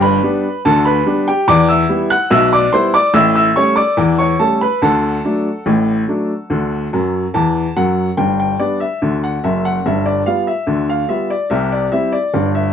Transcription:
Already playing: G1 G2
0.02 B4 B5
0.23 G3 B3 D4
0.65 D2 D3 A4 A5
0.85 B4 B5
1.06 G3 B3 D4
1.28 G4 G5
1.48 E2 E3 D5 D6
1.68 E5 E6
1.89 G3 B3 E4
2.10 F#5 F#6
2.30 B1 B2 E5 E6
2.53 D5 D6
2.73 G3 B3 E4 C5 C6
2.94 D5 D6
3.14 A1 A2 E5 E6
3.35 E5 E6
3.56 G3 A3 C#4 C#5 C#6
3.76 D5 D6
3.97 E2 E3
4.18 C#5 C#6
4.39 G3 A3 C#4 A4 A5
4.61 B4 B5
4.82 D2 D3 A4 F#5 A5
5.24 F#3 A3 D4
5.66 A1 A2
6.08 F#3 A3 D4
6.50 D2 D3
6.93 F#2 F#3
7.34 E2 E3 A5
7.76 F#2 F#3 F#5
8.17 G1 G2 G5
8.40 G5
8.59 G3 B3 D4 D5
8.80 E5
9.02 D2 D3
9.24 F#5
9.44 F#1 F#2 E5
9.65 F#5
9.86 G1 G2 E5
10.06 D5
10.26 G3 B3 F4 F5
10.47 E5
10.67 D2 D3
10.89 F5
11.09 G3 B3 F4 E5
11.30 D5
11.50 C2 C3 E5
11.72 D5
11.92 G3 C4 E4 E5
12.12 D5
12.34 G1 G2
12.55 E5

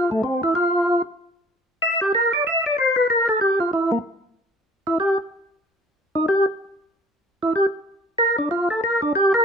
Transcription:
Already playing: F4
0.11 A3
0.23 C4
0.43 E4
0.55 F4
1.82 E5
2.01 G4
2.15 A#4
2.33 D5
2.47 E5
2.66 D5
2.78 C5
2.96 B4
3.10 A#4
3.29 A4
3.41 G4
3.60 F4
3.73 E4
3.92 A#3
4.87 E4
5.00 G4
6.15 D#4
6.28 G4
7.43 E4
7.56 G4
8.18 A#4
8.38 D4
8.51 F4
8.70 A4
8.84 A#4
9.02 D4
9.15 G4
9.34 A#4

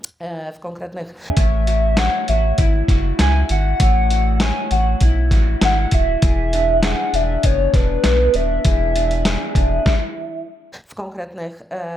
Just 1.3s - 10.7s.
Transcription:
Already playing: E3 D4 G#4
1.37 A1 A3 C#5 E5, kick, closed hi-hat
1.67 F#4, closed hi-hat
1.97 C#5 F#5, snare, closed hi-hat
2.28 A1 F#4 E5, closed hi-hat
2.58 G#1 E4, kick, closed hi-hat
2.88 F#1 F#4, kick, snare, closed hi-hat
3.19 C#2 E4 G#5, snare, closed hi-hat
3.49 G#1 F#4 F#5, closed hi-hat
3.80 A1 A3 C#5 F#5, kick, closed hi-hat
4.10 F#4, closed hi-hat
4.40 C#5 G#5, snare, closed hi-hat
4.71 A1 F#4 F#5, closed hi-hat
5.01 B1 E4, kick, closed hi-hat
5.31 A1 F#4, kick, snare, closed hi-hat
5.61 G#1 E4 F#5, snare, closed hi-hat
5.91 D#1 F#4 E5, kick, closed hi-hat
6.22 E1 E3 G#4 E5, kick, closed hi-hat
6.53 D4, closed hi-hat
6.83 G#4 F#5, snare, closed hi-hat
7.13 E1 D4 E5, closed hi-hat
7.43 F#1 B3 C#5, kick, closed hi-hat
7.74 E1 D4 B4, kick, snare, closed hi-hat
8.04 B1 B3, snare, closed hi-hat
8.34 D#1 D4 E5, closed hi-hat
8.65 E1 E3 G#4, kick, closed hi-hat
8.96 D4, closed hi-hat
9.11 closed hi-hat
9.25 G#4, snare, closed hi-hat
9.55 E1 D4, kick, closed hi-hat
9.86 kick, snare

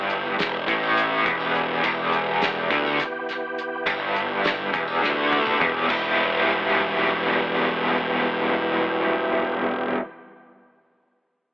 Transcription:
Already playing: G1 G2 E3 B3 G4
0.10 closed hi-hat
0.25 tambourine
0.38 E1 E2, snare, closed hi-hat, tambourine
0.68 A1 A2, kick, closed hi-hat, tambourine
0.83 tambourine
0.97 closed hi-hat
1.25 E1 E2, kick, closed hi-hat
1.41 tambourine
1.55 closed hi-hat
1.83 E1 E2, kick, closed hi-hat, tambourine
2.13 closed hi-hat
2.28 tambourine
2.42 snare, closed hi-hat, tambourine
2.57 tambourine
2.70 D2 D3, kick, closed hi-hat, tambourine
2.86 tambourine
3.00 snare, closed hi-hat
3.29 snare, closed hi-hat
3.58 closed hi-hat
3.86 G1 G2, kick, closed hi-hat, tambourine
4.01 tambourine
4.16 closed hi-hat
4.44 snare, closed hi-hat, tambourine
4.59 tambourine
4.73 E1 E2, kick, closed hi-hat
4.88 tambourine
5.02 D2 D3, snare
5.33 high tom
5.45 mid tom, tambourine
5.59 E1 E2, mid tom
5.87 E1 E2 B2 E3 G3 B3 E4 G4, kick, crash, tambourine

